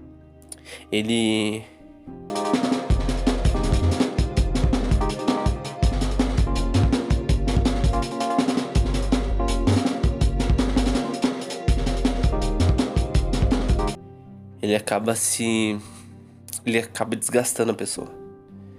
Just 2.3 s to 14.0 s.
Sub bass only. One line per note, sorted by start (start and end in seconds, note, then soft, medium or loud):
2.90 3.44 F1 loud
3.45 3.62 F1 loud
3.63 3.80 D#1 loud
3.82 3.90 F2 medium
4.37 4.90 F1 loud
4.91 5.08 F1 loud
5.83 6.36 G1 loud
6.38 6.54 G1 loud
6.56 6.72 F1 loud
6.74 6.83 G2 loud
7.29 7.83 G1 loud
7.84 8.00 G1 loud
8.76 9.29 G1 loud
9.30 9.47 G1 loud
9.48 9.65 F1 loud
9.67 9.75 G2 medium
10.21 10.75 G1 medium
10.77 10.93 G1 loud
11.68 12.22 F1 loud
12.24 12.40 F1 loud
12.41 12.58 D#1 loud
12.60 12.68 F2 medium
13.15 13.68 F1 loud
13.70 13.86 F1 loud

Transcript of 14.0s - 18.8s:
ele acaba se ele acaba desgastando a pessoa.